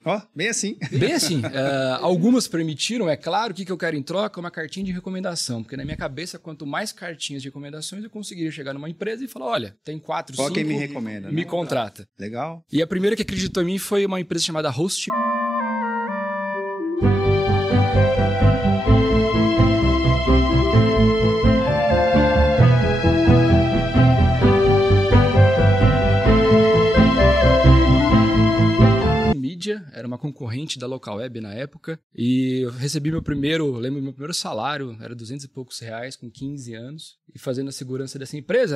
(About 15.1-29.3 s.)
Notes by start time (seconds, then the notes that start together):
Already playing: C6
15.12 A#3 D5
15.60 A3 C5 A#5
15.83 A#4
16.08 G3 D5 B5
16.55 G4
16.80 E4
16.92 F4
17.02 G1 G2 B3 G4 D5 G5
17.25 G1 G2 G3
17.48 G1 G2 D3
17.71 G1 G2 B3 B4
17.93 G1 G2 G3 C5 E5
18.16 G1 G2 E3 B4
18.40 G1 G2 C4
18.64 G1 G2 G3
18.86 A1 A2 C4 A4 C6
19.11 A1 A2 A3
19.33 A1 A2 E3 E4
19.57 A1 A2 C4
19.81 C2 C3 G3
20.03 C2 C3 E3
20.26 C2 C3 C4 G4
20.49 C2 C3 G3 E4
20.62 G4
20.73 A1 A2 C4 A4
20.97 A1 A2 A3
21.21 A1 A2 E3
21.44 A1 A2 C4 C5
21.65 D2 A3 D5 F5 A5
21.90 D2 F3 C5
22.13 D2 D4
22.36 D2 A3
22.58 E1 E2 B3 B4 E5 G#5
22.82 E1 E2 G#3
23.03 E1 E2 E3 E4
23.27 E1 E2 B3
23.50 E1 E2 G3 G5
23.72 E1 E2 E3
23.95 E1 E2 C4
24.18 E1 E2 G3
24.41 G1 G2 B3 G4 D5
24.66 G1 G2 G3
24.89 G1 G2 D3
25.11 G1 G2 B3 B4
25.33 G1 G2 G3 C5 E5
25.57 G1 G2 E3 B4
25.80 G1 G2 C4
26.01 G1 G2 G3
26.25 A1 A2 C4 A4 C6
26.50 A1 A2 A3
26.73 A1 A2 E3
26.94 A1 A2 C4 C5
27.18 C2 C3 G3 D5
27.42 C2 C3 E3 C5
27.63 C2 C3 C4 E4
27.86 C2 C3 G3 C4
27.99 D4
28.09 A1 A2 C4 E4
28.33 A1 A2 A3
28.56 A1 A2 E3
28.79 A1 A2 C4 G4
29.02 D2 A3 A4 F5 A5
29.25 D2 F3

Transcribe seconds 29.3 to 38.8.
Media, era uma concorrente da Local Web na época. E eu recebi meu primeiro, lembro meu primeiro salário, era 200 e poucos reais, com 15 anos. E fazendo a segurança dessa empresa,